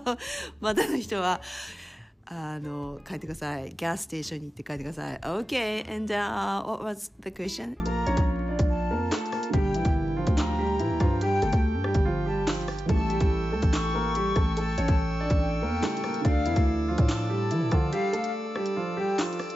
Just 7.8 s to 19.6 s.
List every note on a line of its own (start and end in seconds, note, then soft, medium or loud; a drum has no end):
7.80 8.05 A#1 loud
7.80 9.49 A#2 medium
7.80 9.47 D3 medium
7.80 9.48 F3 medium
7.80 9.50 F4 medium
7.86 8.03 A#3 medium
7.86 8.03 A#4 medium
7.86 8.25 A#5 loud
7.86 closed hi-hat medium
8.06 8.17 A#1 loud
8.06 8.46 C#4 medium
8.06 8.46 C#5 medium
8.06 closed hi-hat medium
8.17 8.57 A#1 loud
8.17 kick loud
8.17 closed hi-hat medium
8.49 8.88 D4 medium
8.49 8.88 D5 medium
8.59 8.92 A#1 loud
8.59 kick loud
8.59 closed hi-hat medium
8.69 9.49 A5 medium
8.91 9.10 F2 loud
8.91 9.08 A#3 medium
8.91 9.08 A#4 medium
9.12 9.29 A3 medium
9.12 9.29 A4 medium
9.12 snare loud
9.12 clap loud
9.12 closed hi-hat medium
9.19 closed hi-hat medium
9.26 closed hi-hat medium
9.32 9.50 A#3 medium
9.32 9.50 A#4 medium
9.32 cross-stick medium
9.32 open hi-hat medium
9.43 closed hi-hat medium
9.50 9.76 G1 loud
9.50 12.85 A#2 medium
9.50 12.83 D3 medium
9.50 12.84 G3 medium
9.50 9.71 G4 medium
9.50 9.93 G5 loud
9.50 kick loud
9.50 closed hi-hat medium
9.54 9.71 G3 medium
9.54 12.86 D4 medium
9.54 12.86 G4 medium
9.54 12.87 G4 medium
9.54 12.86 G5 medium
9.74 9.84 A#1 loud
9.74 10.15 E3 medium
9.74 10.14 E4 medium
9.74 closed hi-hat medium
9.85 10.25 G1 loud
9.85 kick loud
9.85 closed hi-hat medium
10.16 10.56 F3 medium
10.16 10.56 F4 medium
10.27 10.81 D2 loud
10.27 kick loud
10.27 closed hi-hat medium
10.37 11.17 A#5 medium
10.37 snare loud
10.37 clap loud
10.58 10.76 G3 medium
10.58 10.76 G4 medium
10.79 10.91 A#2 loud
10.79 10.97 E3 medium
10.79 10.97 E4 medium
10.79 closed hi-hat medium
10.90 11.00 D2 loud
11.00 11.41 G2 loud
11.00 11.18 F3 medium
11.00 11.18 F4 medium
11.00 kick medium
11.00 cross-stick medium
11.00 closed hi-hat medium
11.21 11.39 G3 medium
11.21 11.39 G4 medium
11.21 11.61 G5 loud
11.21 closed hi-hat medium
11.42 11.52 G1 loud
11.42 11.82 A3 medium
11.42 11.82 A4 medium
11.42 closed hi-hat medium
11.53 11.75 D2 loud
11.53 kick loud
11.53 closed hi-hat medium
11.74 11.94 G2 loud
11.84 12.02 G3 medium
11.84 12.02 G4 medium
11.84 cross-stick medium
11.94 12.85 G1 loud
11.94 kick medium
11.94 closed hi-hat medium
12.05 12.23 F3 medium
12.05 12.22 F4 medium
12.26 12.44 G3 medium
12.26 12.43 G4 medium
12.26 12.46 A5 medium
12.47 12.65 F3 medium
12.47 12.64 F4 medium
12.47 snare loud
12.47 clap loud
12.47 closed hi-hat medium
12.54 closed hi-hat medium
12.61 closed hi-hat soft
12.68 cross-stick medium
12.68 open hi-hat medium
12.79 closed hi-hat medium
12.85 13.19 A1 loud
12.85 15.77 E3 medium
12.85 15.78 G3 medium
12.85 13.06 A4 medium
12.85 19.56 A4 medium
12.85 16.21 G5 medium
12.85 13.29 A5 loud
12.85 16.21 C#6 medium
12.85 19.56 E6 medium
12.85 kick loud
12.85 closed hi-hat medium
12.89 15.79 A3 medium
12.89 13.07 A3 medium
12.89 15.80 E4 medium
12.89 15.81 G4 medium
13.09 13.50 G3 medium
13.09 13.49 G4 medium
13.09 closed hi-hat medium
13.20 13.54 A1 loud
13.20 kick loud
13.20 closed hi-hat medium
13.52 13.62 C#2 loud
13.52 13.92 A3 medium
13.52 13.92 A4 medium
13.62 14.33 A1 loud
13.62 kick medium
13.62 closed hi-hat medium
13.73 14.53 C#6 medium
13.73 snare loud
13.73 clap loud
13.94 14.12 A#3 medium
13.94 14.11 A#4 medium
14.15 14.33 G3 medium
14.15 14.33 G4 medium
14.15 closed hi-hat medium
14.36 14.76 A1 loud
14.36 14.54 A3 medium
14.36 14.53 A4 medium
14.36 kick medium
14.36 cross-stick medium
14.36 closed hi-hat medium
14.57 14.75 A3 medium
14.57 14.74 A4 medium
14.57 14.96 A5 loud
14.57 closed hi-hat medium
14.78 14.88 A1 loud
14.78 15.18 C#4 medium
14.78 15.17 C#5 medium
14.78 closed hi-hat medium
14.88 15.29 A1 loud
14.88 kick loud
14.88 closed hi-hat medium
15.20 15.60 D4 medium
15.20 15.59 D5 medium
15.30 15.63 A1 loud
15.30 kick medium
15.30 closed hi-hat medium
15.41 16.21 G5 medium
15.62 15.82 E2 loud
15.62 15.80 A#3 medium
15.62 15.79 A#4 medium
15.81 16.24 C#3 medium
15.81 16.24 G3 medium
15.81 16.23 A3 soft
15.81 16.01 A3 medium
15.81 16.25 E4 medium
15.81 16.00 A4 medium
15.81 snare loud
15.81 clap loud
15.81 closed hi-hat medium
15.85 16.26 G4 medium
15.90 closed hi-hat medium
15.97 closed hi-hat medium
16.04 16.22 A#3 medium
16.04 16.21 A#4 medium
16.04 cross-stick medium
16.04 open hi-hat medium
16.14 closed hi-hat medium
16.21 19.54 D3 medium
16.21 19.56 A3 medium
16.21 16.42 D5 medium
16.21 16.64 F5 loud
16.21 19.56 D6 medium
16.25 16.47 D2 loud
16.25 16.42 D4 medium
16.25 19.56 D4 medium
16.25 19.56 A4 medium
16.25 19.56 D5 medium
16.25 kick loud
16.25 closed hi-hat medium
16.45 16.56 F2 loud
16.45 16.85 E3 medium
16.45 16.85 E4 medium
16.45 closed hi-hat medium
16.56 16.97 D2 loud
16.56 kick loud
16.56 closed hi-hat medium
16.88 17.28 F3 medium
16.88 17.27 F4 medium
16.98 17.52 A2 loud
16.98 kick loud
16.98 closed hi-hat medium
17.09 17.89 A5 loud
17.09 snare loud
17.09 clap loud
17.30 17.47 G3 medium
17.30 17.47 G4 medium
17.51 17.69 E3 medium
17.51 17.63 F3 loud
17.51 17.68 E4 medium
17.51 closed hi-hat medium
17.61 17.71 A2 loud
17.71 17.92 D3 loud
17.71 17.90 F3 medium
17.71 17.89 F4 medium
17.71 kick medium
17.71 cross-stick medium
17.71 closed hi-hat medium
17.92 18.10 G3 medium
17.92 18.10 G4 loud
17.92 18.32 F5 loud
17.92 closed hi-hat medium
18.13 18.53 A3 medium
18.13 18.53 A4 medium
18.13 closed hi-hat medium
18.24 closed hi-hat medium
18.56 18.74 G3 medium
18.56 18.73 G4 medium
18.56 cross-stick medium
18.66 closed hi-hat medium
18.76 18.94 F3 medium
18.76 18.94 F4 medium
18.97 19.15 G3 medium
18.97 19.14 G4 medium
18.97 19.17 G5 medium
19.18 19.37 F3 medium
19.18 19.36 F4 medium
19.18 snare loud
19.18 clap loud
19.18 closed hi-hat medium
19.26 closed hi-hat medium
19.33 closed hi-hat soft
19.39 cross-stick medium
19.39 open hi-hat medium
19.50 closed hi-hat medium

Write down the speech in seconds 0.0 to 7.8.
またの人は、あの、書いてください。ガスステーションに行って書いてください。Okay, and、uh, what was the question?